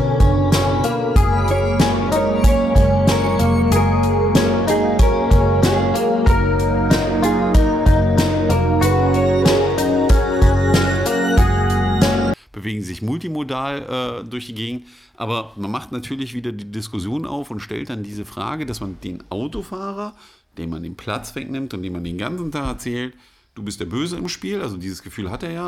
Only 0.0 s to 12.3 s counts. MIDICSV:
0, 0, Header, 1, 7, 480
1, 0, Start_track
1, 0, Key_signature, 6, "major"
1, 0, Tempo, 638298
1, 873, Time_signature, 4, 2, 24, 8
1, 9277, End_track
2, 0, Start_track
2, 0, Title_t, "Synth texture"
2, 0, Program_c, 0, 99
2, 0, Note_on_c, 0, 83, 75
2, 0, Note_on_c, 0, 86, 56
2, 0, Note_on_c, 0, 89, 60
2, 851, Note_off_c, 0, 83, 0
2, 989, Note_off_c, 0, 86, 0
2, 1126, Note_off_c, 0, 89, 0
2, 1351, Note_on_c, 0, 85, 76
2, 2527, Note_off_c, 0, 85, 0
2, 6876, Note_on_c, 0, 90, 74
2, 7038, Note_on_c, 0, 94, 57
2, 8049, Note_off_c, 0, 90, 0
2, 8190, Note_off_c, 0, 94, 0
2, 9277, End_track
3, 0, Start_track
3, 0, Title_t, "Clean electric guitar"
3, 0, Program_c, 1, 27
3, 0, Note_on_c, 1, 70, 73
3, 131, Note_off_c, 1, 70, 0
3, 1137, Note_on_c, 1, 73, 96
3, 1616, Note_off_c, 1, 73, 0
3, 1625, Note_on_c, 1, 73, 84
3, 1856, Note_off_c, 1, 73, 0
3, 1863, Note_on_c, 1, 73, 97
3, 2336, Note_off_c, 1, 73, 0
3, 2339, Note_on_c, 1, 70, 78
3, 2817, Note_off_c, 1, 70, 0
3, 2826, Note_on_c, 1, 70, 84
3, 3528, Note_off_c, 1, 70, 0
3, 3531, Note_on_c, 1, 68, 78
3, 3769, Note_off_c, 1, 68, 0
3, 3777, Note_on_c, 1, 70, 79
3, 4250, Note_off_c, 1, 70, 0
3, 4253, Note_on_c, 1, 68, 78
3, 4579, Note_off_c, 1, 68, 0
3, 4733, Note_on_c, 1, 70, 94
3, 5444, Note_off_c, 1, 70, 0
3, 5447, Note_on_c, 1, 68, 79
3, 5679, Note_off_c, 1, 68, 0
3, 5682, Note_on_c, 1, 70, 77
3, 6393, Note_off_c, 1, 70, 0
3, 6402, Note_on_c, 1, 70, 72
3, 6645, Note_off_c, 1, 70, 0
3, 6652, Note_on_c, 1, 71, 88
3, 6886, Note_off_c, 1, 71, 0
3, 6889, Note_on_c, 1, 73, 86
3, 7074, Note_off_c, 1, 73, 0
3, 7085, Note_on_c, 1, 71, 52
3, 7126, Note_off_c, 1, 71, 0
3, 7130, Note_on_c, 1, 70, 65
3, 7811, Note_off_c, 1, 70, 0
3, 8567, Note_on_c, 1, 66, 87
3, 9274, Note_off_c, 1, 66, 0
3, 9277, End_track
4, 0, Start_track
4, 0, Title_t, "Clean electric guitar"
4, 0, Program_c, 2, 27
4, 0, Note_on_c, 2, 61, 76
4, 142, Note_off_c, 2, 61, 0
4, 151, Note_on_c, 2, 61, 71
4, 383, Note_off_c, 2, 61, 0
4, 392, Note_on_c, 2, 61, 73
4, 633, Note_off_c, 2, 61, 0
4, 633, Note_on_c, 2, 58, 71
4, 873, Note_off_c, 2, 58, 0
4, 873, Note_on_c, 2, 68, 74
4, 1353, Note_off_c, 2, 68, 0
4, 1354, Note_on_c, 2, 61, 65
4, 1589, Note_off_c, 2, 61, 0
4, 1592, Note_on_c, 2, 63, 71
4, 1830, Note_off_c, 2, 63, 0
4, 1833, Note_on_c, 2, 61, 75
4, 2060, Note_off_c, 2, 61, 0
4, 2069, Note_on_c, 2, 61, 66
4, 2306, Note_off_c, 2, 61, 0
4, 2315, Note_on_c, 2, 61, 75
4, 2551, Note_on_c, 2, 58, 72
4, 2554, Note_off_c, 2, 61, 0
4, 2792, Note_off_c, 2, 58, 0
4, 2798, Note_on_c, 2, 68, 72
4, 3275, Note_off_c, 2, 68, 0
4, 3276, Note_on_c, 2, 61, 69
4, 3512, Note_off_c, 2, 61, 0
4, 3515, Note_on_c, 2, 63, 68
4, 3751, Note_off_c, 2, 63, 0
4, 3754, Note_on_c, 2, 61, 79
4, 3981, Note_off_c, 2, 61, 0
4, 3990, Note_on_c, 2, 61, 73
4, 4221, Note_off_c, 2, 61, 0
4, 4230, Note_on_c, 2, 61, 75
4, 4467, Note_on_c, 2, 58, 75
4, 4472, Note_off_c, 2, 61, 0
4, 4709, Note_on_c, 2, 70, 81
4, 4710, Note_off_c, 2, 58, 0
4, 5191, Note_off_c, 2, 70, 0
4, 5191, Note_on_c, 2, 63, 71
4, 5430, Note_off_c, 2, 63, 0
4, 5433, Note_on_c, 2, 65, 70
4, 5670, Note_off_c, 2, 65, 0
4, 5673, Note_on_c, 2, 63, 76
4, 5902, Note_off_c, 2, 63, 0
4, 5911, Note_on_c, 2, 63, 73
4, 6139, Note_off_c, 2, 63, 0
4, 6148, Note_on_c, 2, 63, 75
4, 6388, Note_on_c, 2, 58, 72
4, 6390, Note_off_c, 2, 63, 0
4, 6627, Note_on_c, 2, 66, 84
4, 6631, Note_off_c, 2, 58, 0
4, 7108, Note_on_c, 2, 61, 69
4, 7110, Note_off_c, 2, 66, 0
4, 7349, Note_off_c, 2, 61, 0
4, 7352, Note_on_c, 2, 63, 70
4, 7591, Note_off_c, 2, 63, 0
4, 7594, Note_on_c, 2, 61, 79
4, 7824, Note_off_c, 2, 61, 0
4, 7833, Note_on_c, 2, 61, 73
4, 8070, Note_off_c, 2, 61, 0
4, 8079, Note_on_c, 2, 61, 75
4, 8316, Note_off_c, 2, 61, 0
4, 8317, Note_on_c, 2, 58, 72
4, 8555, Note_off_c, 2, 58, 0
4, 8555, Note_on_c, 2, 68, 74
4, 9034, Note_off_c, 2, 68, 0
4, 9037, Note_on_c, 2, 61, 73
4, 9275, Note_off_c, 2, 61, 0
4, 9277, End_track
5, 0, Start_track
5, 0, Title_t, "Analog synth pad"
5, 0, Program_c, 3, 89
5, 0, Note_on_c, 3, 47, 73
5, 0, Note_on_c, 3, 50, 81
5, 854, Note_off_c, 3, 47, 0
5, 856, Note_off_c, 3, 50, 0
5, 872, Note_on_c, 3, 58, 81
5, 874, Note_on_c, 3, 56, 73
5, 876, Note_on_c, 3, 54, 78
5, 4684, Note_off_c, 3, 56, 0
5, 4714, Note_on_c, 3, 63, 93
5, 6603, Note_off_c, 3, 58, 0
5, 6614, Note_off_c, 3, 63, 0
5, 6628, Note_on_c, 3, 61, 72
5, 6630, Note_on_c, 3, 68, 70
5, 6632, Note_on_c, 3, 82, 88
5, 6633, Note_on_c, 3, 66, 72
5, 8525, Note_off_c, 3, 54, 0
5, 8531, Note_off_c, 3, 61, 0
5, 8533, Note_off_c, 3, 68, 0
5, 8534, Note_off_c, 3, 66, 0
5, 8534, Note_off_c, 3, 82, 0
5, 8550, Note_on_c, 3, 56, 84
5, 8551, Note_on_c, 3, 58, 73
5, 8554, Note_on_c, 3, 54, 85
5, 9277, Note_off_c, 3, 54, 0
5, 9277, Note_off_c, 3, 56, 0
5, 9277, Note_off_c, 3, 58, 0
5, 9277, End_track
6, 0, Start_track
6, 0, Title_t, "Picked electric bass"
6, 0, Program_c, 4, 34
6, 0, Note_on_c, 4, 30, 90
6, 126, Note_off_c, 4, 30, 0
6, 153, Note_on_c, 4, 30, 91
6, 609, Note_off_c, 4, 30, 0
6, 873, Note_on_c, 4, 30, 97
6, 2043, Note_off_c, 4, 30, 0
6, 2074, Note_on_c, 4, 30, 90
6, 2530, Note_off_c, 4, 30, 0
6, 2557, Note_on_c, 4, 29, 69
6, 2783, Note_off_c, 4, 29, 0
6, 2794, Note_on_c, 4, 30, 87
6, 3963, Note_off_c, 4, 30, 0
6, 3996, Note_on_c, 4, 30, 91
6, 4451, Note_off_c, 4, 30, 0
6, 4715, Note_on_c, 4, 30, 94
6, 5884, Note_off_c, 4, 30, 0
6, 5915, Note_on_c, 4, 30, 93
6, 6370, Note_off_c, 4, 30, 0
6, 6387, Note_on_c, 4, 29, 79
6, 6618, Note_off_c, 4, 29, 0
6, 6628, Note_on_c, 4, 30, 85
6, 7801, Note_off_c, 4, 30, 0
6, 7836, Note_on_c, 4, 30, 93
6, 8291, Note_off_c, 4, 30, 0
6, 8556, Note_on_c, 4, 30, 94
6, 9277, Note_off_c, 4, 30, 0
6, 9277, End_track
7, 0, Start_track
7, 0, Title_t, "Drums"
7, 151, Note_on_c, 9, 42, 39
7, 152, Note_on_c, 9, 36, 66
7, 227, Note_off_c, 9, 36, 0
7, 227, Note_off_c, 9, 42, 0
7, 392, Note_on_c, 9, 38, 82
7, 393, Note_on_c, 9, 42, 67
7, 467, Note_off_c, 9, 38, 0
7, 468, Note_off_c, 9, 42, 0
7, 630, Note_on_c, 9, 42, 46
7, 705, Note_off_c, 9, 42, 0
7, 872, Note_on_c, 9, 36, 98
7, 873, Note_on_c, 9, 42, 62
7, 947, Note_off_c, 9, 36, 0
7, 948, Note_off_c, 9, 42, 0
7, 1111, Note_on_c, 9, 42, 32
7, 1186, Note_off_c, 9, 42, 0
7, 1350, Note_on_c, 9, 42, 73
7, 1351, Note_on_c, 9, 38, 109
7, 1425, Note_off_c, 9, 42, 0
7, 1426, Note_off_c, 9, 38, 0
7, 1595, Note_on_c, 9, 42, 54
7, 1670, Note_off_c, 9, 42, 0
7, 1835, Note_on_c, 9, 36, 86
7, 1835, Note_on_c, 9, 42, 67
7, 1910, Note_off_c, 9, 36, 0
7, 1910, Note_off_c, 9, 42, 0
7, 2074, Note_on_c, 9, 36, 68
7, 2076, Note_on_c, 9, 42, 41
7, 2149, Note_off_c, 9, 36, 0
7, 2151, Note_off_c, 9, 42, 0
7, 2311, Note_on_c, 9, 38, 93
7, 2312, Note_on_c, 9, 42, 65
7, 2386, Note_off_c, 9, 38, 0
7, 2387, Note_off_c, 9, 42, 0
7, 2552, Note_on_c, 9, 42, 46
7, 2627, Note_off_c, 9, 42, 0
7, 2795, Note_on_c, 9, 42, 64
7, 2870, Note_off_c, 9, 42, 0
7, 3032, Note_on_c, 9, 42, 32
7, 3107, Note_off_c, 9, 42, 0
7, 3271, Note_on_c, 9, 42, 77
7, 3272, Note_on_c, 9, 38, 116
7, 3346, Note_off_c, 9, 42, 0
7, 3347, Note_off_c, 9, 38, 0
7, 3519, Note_on_c, 9, 42, 52
7, 3594, Note_off_c, 9, 42, 0
7, 3753, Note_on_c, 9, 42, 74
7, 3756, Note_on_c, 9, 36, 93
7, 3828, Note_off_c, 9, 42, 0
7, 3831, Note_off_c, 9, 36, 0
7, 3995, Note_on_c, 9, 36, 66
7, 3996, Note_on_c, 9, 42, 42
7, 4070, Note_off_c, 9, 36, 0
7, 4071, Note_off_c, 9, 42, 0
7, 4235, Note_on_c, 9, 38, 91
7, 4236, Note_on_c, 9, 42, 67
7, 4310, Note_off_c, 9, 38, 0
7, 4311, Note_off_c, 9, 42, 0
7, 4477, Note_on_c, 9, 42, 46
7, 4553, Note_off_c, 9, 42, 0
7, 4715, Note_on_c, 9, 36, 110
7, 4716, Note_on_c, 9, 42, 70
7, 4790, Note_off_c, 9, 36, 0
7, 4791, Note_off_c, 9, 42, 0
7, 4959, Note_on_c, 9, 42, 33
7, 5034, Note_off_c, 9, 42, 0
7, 5197, Note_on_c, 9, 42, 80
7, 5198, Note_on_c, 9, 38, 111
7, 5272, Note_off_c, 9, 42, 0
7, 5273, Note_off_c, 9, 38, 0
7, 5441, Note_on_c, 9, 42, 47
7, 5516, Note_off_c, 9, 42, 0
7, 5673, Note_on_c, 9, 42, 73
7, 5676, Note_on_c, 9, 36, 88
7, 5748, Note_off_c, 9, 42, 0
7, 5751, Note_off_c, 9, 36, 0
7, 5914, Note_on_c, 9, 36, 76
7, 5914, Note_on_c, 9, 42, 44
7, 5989, Note_off_c, 9, 36, 0
7, 5989, Note_off_c, 9, 42, 0
7, 6152, Note_on_c, 9, 38, 90
7, 6153, Note_on_c, 9, 42, 69
7, 6227, Note_off_c, 9, 38, 0
7, 6228, Note_off_c, 9, 42, 0
7, 6392, Note_on_c, 9, 42, 50
7, 6467, Note_off_c, 9, 42, 0
7, 6635, Note_on_c, 9, 42, 67
7, 6710, Note_off_c, 9, 42, 0
7, 6874, Note_on_c, 9, 42, 30
7, 6950, Note_off_c, 9, 42, 0
7, 7111, Note_on_c, 9, 42, 72
7, 7112, Note_on_c, 9, 38, 120
7, 7186, Note_off_c, 9, 42, 0
7, 7187, Note_off_c, 9, 38, 0
7, 7355, Note_on_c, 9, 42, 53
7, 7430, Note_off_c, 9, 42, 0
7, 7590, Note_on_c, 9, 42, 73
7, 7595, Note_on_c, 9, 36, 87
7, 7665, Note_off_c, 9, 42, 0
7, 7670, Note_off_c, 9, 36, 0
7, 7834, Note_on_c, 9, 36, 67
7, 7834, Note_on_c, 9, 42, 40
7, 7909, Note_off_c, 9, 36, 0
7, 7910, Note_off_c, 9, 42, 0
7, 8074, Note_on_c, 9, 38, 88
7, 8075, Note_on_c, 9, 42, 73
7, 8150, Note_off_c, 9, 38, 0
7, 8150, Note_off_c, 9, 42, 0
7, 8315, Note_on_c, 9, 42, 52
7, 8390, Note_off_c, 9, 42, 0
7, 8554, Note_on_c, 9, 42, 67
7, 8555, Note_on_c, 9, 36, 108
7, 8629, Note_off_c, 9, 42, 0
7, 8630, Note_off_c, 9, 36, 0
7, 8797, Note_on_c, 9, 42, 35
7, 8872, Note_off_c, 9, 42, 0
7, 9035, Note_on_c, 9, 42, 81
7, 9036, Note_on_c, 9, 38, 107
7, 9111, Note_off_c, 9, 42, 0
7, 9112, Note_off_c, 9, 38, 0
7, 9277, End_track
0, 0, End_of_file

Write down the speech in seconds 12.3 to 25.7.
bewegen sich multimodal äh, durch die Gegend. Aber man macht natürlich wieder die Diskussion auf und stellt dann diese Frage, dass man den Autofahrer, dem man den Platz wegnimmt und dem man den ganzen Tag erzählt, du bist der Böse im Spiel, also dieses Gefühl hat er ja.